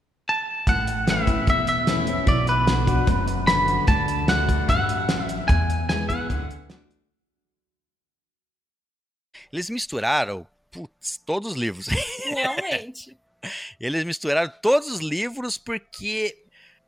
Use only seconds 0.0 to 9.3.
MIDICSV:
0, 0, Header, 1, 5, 480
1, 0, Start_track
1, 0, Key_signature, 2, "major"
1, 0, Tempo, 401338
1, 801, Time_signature, 4, 2, 24, 8
1, 11165, End_track
2, 0, Start_track
2, 0, Title_t, "Clean electric guitar"
2, 0, Program_c, 0, 27
2, 348, Note_on_c, 0, 81, 78
2, 820, Note_off_c, 0, 81, 0
2, 825, Note_on_c, 0, 78, 79
2, 1307, Note_off_c, 0, 78, 0
2, 1319, Note_on_c, 0, 76, 78
2, 1748, Note_off_c, 0, 76, 0
2, 1792, Note_on_c, 0, 76, 82
2, 2001, Note_off_c, 0, 76, 0
2, 2016, Note_on_c, 0, 76, 80
2, 2732, Note_on_c, 0, 74, 84
2, 2751, Note_off_c, 0, 76, 0
2, 2951, Note_off_c, 0, 74, 0
2, 2977, Note_on_c, 0, 71, 89
2, 4124, Note_off_c, 0, 71, 0
2, 4154, Note_on_c, 0, 83, 98
2, 4636, Note_off_c, 0, 83, 0
2, 4641, Note_on_c, 0, 81, 85
2, 5127, Note_off_c, 0, 81, 0
2, 5132, Note_on_c, 0, 78, 91
2, 5602, Note_off_c, 0, 78, 0
2, 5617, Note_on_c, 0, 78, 82
2, 6274, Note_off_c, 0, 78, 0
2, 6274, Note_on_c, 0, 76, 82
2, 6524, Note_off_c, 0, 76, 0
2, 6551, Note_on_c, 0, 80, 78
2, 7005, Note_off_c, 0, 80, 0
2, 7046, Note_on_c, 0, 80, 82
2, 7270, Note_off_c, 0, 80, 0
2, 7279, Note_on_c, 0, 78, 75
2, 8195, Note_off_c, 0, 78, 0
2, 11165, End_track
3, 0, Start_track
3, 0, Title_t, "Steel-string acoustic guitar"
3, 0, Program_c, 1, 25
3, 804, Note_on_c, 1, 45, 71
3, 1280, Note_on_c, 1, 52, 51
3, 1289, Note_on_c, 1, 57, 60
3, 1295, Note_on_c, 1, 61, 57
3, 1304, Note_on_c, 1, 64, 62
3, 1504, Note_off_c, 1, 64, 0
3, 1511, Note_off_c, 1, 52, 0
3, 1516, Note_off_c, 1, 57, 0
3, 1518, Note_on_c, 1, 64, 58
3, 1519, Note_off_c, 1, 61, 0
3, 1541, Note_on_c, 1, 61, 45
3, 1715, Note_off_c, 1, 45, 0
3, 1751, Note_off_c, 1, 64, 0
3, 1758, Note_on_c, 1, 40, 76
3, 1762, Note_off_c, 1, 61, 0
3, 2241, Note_on_c, 1, 52, 59
3, 2255, Note_on_c, 1, 57, 55
3, 2260, Note_on_c, 1, 61, 56
3, 2262, Note_on_c, 1, 64, 69
3, 2462, Note_off_c, 1, 64, 0
3, 2472, Note_off_c, 1, 52, 0
3, 2476, Note_on_c, 1, 64, 51
3, 2480, Note_off_c, 1, 57, 0
3, 2482, Note_off_c, 1, 61, 0
3, 2500, Note_on_c, 1, 61, 39
3, 2673, Note_off_c, 1, 40, 0
3, 2710, Note_off_c, 1, 64, 0
3, 2712, Note_on_c, 1, 47, 76
3, 2722, Note_off_c, 1, 61, 0
3, 3194, Note_on_c, 1, 50, 56
3, 3201, Note_on_c, 1, 59, 58
3, 3208, Note_on_c, 1, 62, 57
3, 3217, Note_on_c, 1, 66, 58
3, 3418, Note_off_c, 1, 66, 0
3, 3430, Note_off_c, 1, 50, 0
3, 3432, Note_on_c, 1, 66, 53
3, 3433, Note_off_c, 1, 59, 0
3, 3437, Note_off_c, 1, 62, 0
3, 3456, Note_on_c, 1, 62, 41
3, 3631, Note_off_c, 1, 47, 0
3, 3669, Note_off_c, 1, 66, 0
3, 3673, Note_on_c, 1, 42, 70
3, 3681, Note_off_c, 1, 62, 0
3, 4160, Note_on_c, 1, 50, 62
3, 4168, Note_on_c, 1, 59, 59
3, 4173, Note_on_c, 1, 62, 55
3, 4183, Note_on_c, 1, 66, 60
3, 4592, Note_off_c, 1, 42, 0
3, 4619, Note_off_c, 1, 50, 0
3, 4623, Note_off_c, 1, 59, 0
3, 4626, Note_off_c, 1, 62, 0
3, 4631, Note_off_c, 1, 66, 0
3, 4645, Note_on_c, 1, 50, 77
3, 5105, Note_off_c, 1, 50, 0
3, 5120, Note_on_c, 1, 50, 56
3, 5132, Note_on_c, 1, 57, 55
3, 5142, Note_on_c, 1, 62, 66
3, 5145, Note_on_c, 1, 66, 60
3, 5580, Note_off_c, 1, 50, 0
3, 5586, Note_off_c, 1, 57, 0
3, 5591, Note_off_c, 1, 62, 0
3, 5592, Note_off_c, 1, 66, 0
3, 5602, Note_on_c, 1, 43, 74
3, 6061, Note_off_c, 1, 43, 0
3, 6088, Note_on_c, 1, 42, 85
3, 6544, Note_off_c, 1, 42, 0
3, 6576, Note_on_c, 1, 40, 79
3, 7050, Note_on_c, 1, 52, 57
3, 7058, Note_on_c, 1, 56, 62
3, 7069, Note_on_c, 1, 59, 64
3, 7072, Note_on_c, 1, 64, 63
3, 7279, Note_off_c, 1, 52, 0
3, 7280, Note_off_c, 1, 64, 0
3, 7283, Note_off_c, 1, 56, 0
3, 7289, Note_off_c, 1, 59, 0
3, 7294, Note_on_c, 1, 64, 49
3, 7317, Note_on_c, 1, 59, 46
3, 7484, Note_off_c, 1, 40, 0
3, 7521, Note_off_c, 1, 64, 0
3, 7532, Note_off_c, 1, 59, 0
3, 7540, Note_on_c, 1, 50, 80
3, 7993, Note_off_c, 1, 50, 0
3, 8008, Note_on_c, 1, 50, 56
3, 8017, Note_on_c, 1, 57, 59
3, 8028, Note_on_c, 1, 62, 60
3, 8034, Note_on_c, 1, 66, 55
3, 8463, Note_off_c, 1, 50, 0
3, 8467, Note_off_c, 1, 57, 0
3, 8473, Note_off_c, 1, 62, 0
3, 8476, Note_off_c, 1, 66, 0
3, 11165, End_track
4, 0, Start_track
4, 0, Title_t, "Upright bass"
4, 0, Program_c, 2, 32
4, 806, Note_on_c, 2, 33, 83
4, 1640, Note_off_c, 2, 33, 0
4, 1766, Note_on_c, 2, 28, 73
4, 2601, Note_off_c, 2, 28, 0
4, 2714, Note_on_c, 2, 35, 86
4, 3554, Note_off_c, 2, 35, 0
4, 3678, Note_on_c, 2, 30, 84
4, 4517, Note_off_c, 2, 30, 0
4, 4637, Note_on_c, 2, 38, 93
4, 5477, Note_off_c, 2, 38, 0
4, 5613, Note_on_c, 2, 33, 73
4, 6446, Note_off_c, 2, 33, 0
4, 6570, Note_on_c, 2, 40, 81
4, 7404, Note_off_c, 2, 40, 0
4, 7535, Note_on_c, 2, 38, 79
4, 8366, Note_off_c, 2, 38, 0
4, 11165, End_track
5, 0, Start_track
5, 0, Title_t, "Drums"
5, 802, Note_on_c, 9, 36, 94
5, 804, Note_on_c, 9, 42, 77
5, 921, Note_off_c, 9, 36, 0
5, 923, Note_off_c, 9, 42, 0
5, 1045, Note_on_c, 9, 42, 58
5, 1165, Note_off_c, 9, 42, 0
5, 1286, Note_on_c, 9, 38, 99
5, 1286, Note_on_c, 9, 42, 80
5, 1405, Note_off_c, 9, 38, 0
5, 1405, Note_off_c, 9, 42, 0
5, 1523, Note_on_c, 9, 36, 78
5, 1526, Note_on_c, 9, 42, 63
5, 1643, Note_off_c, 9, 36, 0
5, 1645, Note_off_c, 9, 42, 0
5, 1763, Note_on_c, 9, 36, 85
5, 1767, Note_on_c, 9, 42, 72
5, 1883, Note_off_c, 9, 36, 0
5, 1887, Note_off_c, 9, 42, 0
5, 2000, Note_on_c, 9, 42, 61
5, 2119, Note_off_c, 9, 42, 0
5, 2239, Note_on_c, 9, 38, 97
5, 2239, Note_on_c, 9, 42, 73
5, 2358, Note_off_c, 9, 38, 0
5, 2358, Note_off_c, 9, 42, 0
5, 2475, Note_on_c, 9, 42, 62
5, 2594, Note_off_c, 9, 42, 0
5, 2715, Note_on_c, 9, 42, 70
5, 2717, Note_on_c, 9, 36, 92
5, 2834, Note_off_c, 9, 42, 0
5, 2836, Note_off_c, 9, 36, 0
5, 2956, Note_on_c, 9, 42, 53
5, 3076, Note_off_c, 9, 42, 0
5, 3198, Note_on_c, 9, 38, 104
5, 3198, Note_on_c, 9, 42, 82
5, 3318, Note_off_c, 9, 38, 0
5, 3318, Note_off_c, 9, 42, 0
5, 3438, Note_on_c, 9, 36, 82
5, 3441, Note_on_c, 9, 42, 60
5, 3558, Note_off_c, 9, 36, 0
5, 3560, Note_off_c, 9, 42, 0
5, 3677, Note_on_c, 9, 36, 89
5, 3677, Note_on_c, 9, 42, 74
5, 3796, Note_off_c, 9, 42, 0
5, 3797, Note_off_c, 9, 36, 0
5, 3917, Note_on_c, 9, 42, 59
5, 4037, Note_off_c, 9, 42, 0
5, 4159, Note_on_c, 9, 38, 107
5, 4159, Note_on_c, 9, 42, 78
5, 4278, Note_off_c, 9, 38, 0
5, 4278, Note_off_c, 9, 42, 0
5, 4400, Note_on_c, 9, 42, 52
5, 4519, Note_off_c, 9, 42, 0
5, 4633, Note_on_c, 9, 42, 72
5, 4639, Note_on_c, 9, 36, 106
5, 4752, Note_off_c, 9, 42, 0
5, 4759, Note_off_c, 9, 36, 0
5, 4881, Note_on_c, 9, 42, 54
5, 5001, Note_off_c, 9, 42, 0
5, 5119, Note_on_c, 9, 38, 111
5, 5119, Note_on_c, 9, 42, 79
5, 5239, Note_off_c, 9, 38, 0
5, 5239, Note_off_c, 9, 42, 0
5, 5366, Note_on_c, 9, 36, 75
5, 5370, Note_on_c, 9, 42, 61
5, 5486, Note_off_c, 9, 36, 0
5, 5490, Note_off_c, 9, 42, 0
5, 5608, Note_on_c, 9, 36, 95
5, 5610, Note_on_c, 9, 42, 74
5, 5727, Note_off_c, 9, 36, 0
5, 5729, Note_off_c, 9, 42, 0
5, 5849, Note_on_c, 9, 42, 64
5, 5969, Note_off_c, 9, 42, 0
5, 6085, Note_on_c, 9, 38, 98
5, 6085, Note_on_c, 9, 42, 84
5, 6204, Note_off_c, 9, 38, 0
5, 6204, Note_off_c, 9, 42, 0
5, 6327, Note_on_c, 9, 42, 63
5, 6447, Note_off_c, 9, 42, 0
5, 6567, Note_on_c, 9, 42, 80
5, 6570, Note_on_c, 9, 36, 103
5, 6687, Note_off_c, 9, 42, 0
5, 6689, Note_off_c, 9, 36, 0
5, 6813, Note_on_c, 9, 42, 60
5, 6933, Note_off_c, 9, 42, 0
5, 7049, Note_on_c, 9, 38, 104
5, 7049, Note_on_c, 9, 42, 83
5, 7169, Note_off_c, 9, 38, 0
5, 7169, Note_off_c, 9, 42, 0
5, 7291, Note_on_c, 9, 36, 71
5, 7294, Note_on_c, 9, 42, 61
5, 7410, Note_off_c, 9, 36, 0
5, 7414, Note_off_c, 9, 42, 0
5, 7533, Note_on_c, 9, 36, 94
5, 7535, Note_on_c, 9, 42, 72
5, 7653, Note_off_c, 9, 36, 0
5, 7655, Note_off_c, 9, 42, 0
5, 7780, Note_on_c, 9, 42, 58
5, 7900, Note_off_c, 9, 42, 0
5, 8009, Note_on_c, 9, 38, 99
5, 8009, Note_on_c, 9, 42, 71
5, 8129, Note_off_c, 9, 38, 0
5, 8129, Note_off_c, 9, 42, 0
5, 8259, Note_on_c, 9, 42, 58
5, 8379, Note_off_c, 9, 42, 0
5, 11165, End_track
0, 0, End_of_file